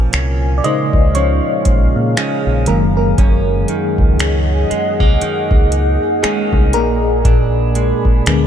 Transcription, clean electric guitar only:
0.00 2.67 A#2 medium
0.00 1.14 F3 medium
0.00 0.13 C#4 medium
0.13 2.18 C#4 medium
0.64 2.16 G#3 medium
1.15 2.16 F3 medium
2.17 2.79 F3 medium
2.17 2.80 G#3 medium
2.17 3.18 C#4 medium
2.67 3.17 F#2 medium
3.18 6.74 F#2 medium
3.18 4.19 C#4 medium
3.69 5.20 D#3 medium
4.20 6.23 C#4 medium
4.70 5.00 G#3 medium
5.00 6.22 A#3 soft
5.21 6.22 D#3 medium
6.23 6.86 D#3 medium
6.23 7.79 A#3 medium
6.23 6.86 C#4 medium
6.74 7.24 A#2 medium
7.25 8.46 A#2 medium
7.25 8.25 D4 medium
7.76 8.46 G#3 medium
8.27 8.46 D4 medium

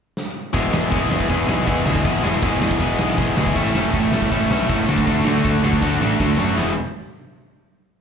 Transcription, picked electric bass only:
0.54 0.68 E1 medium
0.72 0.86 E1 medium
0.92 1.06 E1 medium
1.10 1.24 E1 medium
1.29 1.43 E1 medium
1.48 1.61 B1 medium
1.68 1.81 E1 medium
1.86 1.99 D2 medium
2.05 2.18 E1 medium
2.23 2.37 E1 medium
2.43 2.56 E1 medium
2.61 2.75 E1 medium
2.80 2.94 E1 loud
2.99 3.13 B1 medium
3.18 3.32 E1 medium
3.36 3.50 D2 medium
3.56 3.70 E1 medium
3.75 3.88 E1 medium
3.94 4.07 E1 medium
4.12 4.26 E1 medium
4.32 4.45 E1 medium
4.50 4.64 B1 medium
4.69 4.83 E1 medium
4.89 5.02 D2 medium
5.08 5.21 D2 medium
5.26 5.39 D2 medium
5.45 5.58 D2 medium
5.63 5.77 D2 medium
5.82 5.96 D2 medium
6.00 6.14 A1 medium
6.20 6.33 D2 medium
6.38 6.51 F#2 medium
6.57 6.75 E1 medium

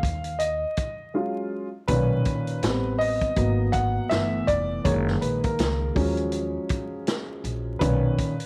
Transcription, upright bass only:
0.03 0.63 D#2 medium
1.89 2.19 B1 loud
2.63 3.23 A1 medium
3.37 3.97 G#1 loud
4.11 4.41 G1 medium
4.49 4.78 F1 medium
4.85 5.15 F#1 loud
5.59 5.89 C#2 medium
5.96 6.56 D#2 medium
7.44 7.74 A#1 medium
7.81 8.11 B1 loud

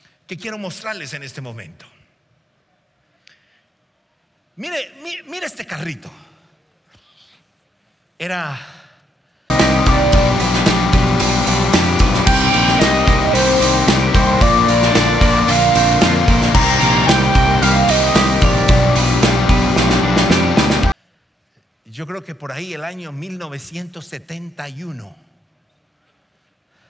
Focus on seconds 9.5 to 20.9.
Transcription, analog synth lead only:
9.50 9.87 D#5 loud
9.89 10.38 D5 medium
12.26 12.80 G5 loud
12.79 13.35 D#5 loud
13.33 13.87 C5 medium
14.15 14.43 C5 medium
14.42 14.68 D5 loud
14.68 15.52 D5 loud
15.50 16.29 F5 loud
16.54 17.08 A#5 loud
17.07 17.63 G5 loud
17.62 17.92 F5 loud
17.90 18.45 D#5 loud
18.43 18.96 D5 medium
20.86 20.92 G4 medium

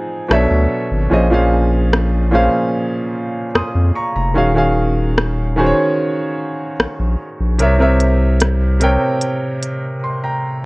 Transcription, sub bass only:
0.30 0.47 B1 loud
0.51 0.67 D2 medium
0.91 1.08 G#1 loud
1.11 2.49 A#1 medium
3.55 3.63 F2 soft
3.75 3.92 F2 medium
4.15 4.37 F1 medium
4.36 5.73 D#1 loud
6.79 6.87 A#1 soft
6.99 7.16 A#1 medium
7.40 7.61 A#1 medium
7.60 8.98 C2 loud

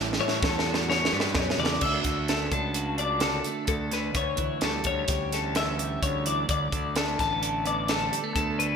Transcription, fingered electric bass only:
0.00 0.17 A1 loud
0.19 0.41 A2 medium
0.42 1.08 E2 medium
1.13 1.34 G2 medium
1.35 1.57 F#2 medium
1.58 1.80 E2 medium
1.82 2.04 D2 medium
2.05 2.48 D2 medium
2.52 3.42 C#2 medium
3.68 4.11 D2 medium
4.14 4.36 D2 loud
4.39 4.50 D2 medium
4.62 4.84 D2 medium
4.86 5.07 D2 medium
5.09 5.98 D2 medium
6.02 6.45 D2 medium
6.49 6.71 D2 loud
6.72 7.15 D2 medium
7.20 8.09 A1 medium
8.35 8.75 D2 medium

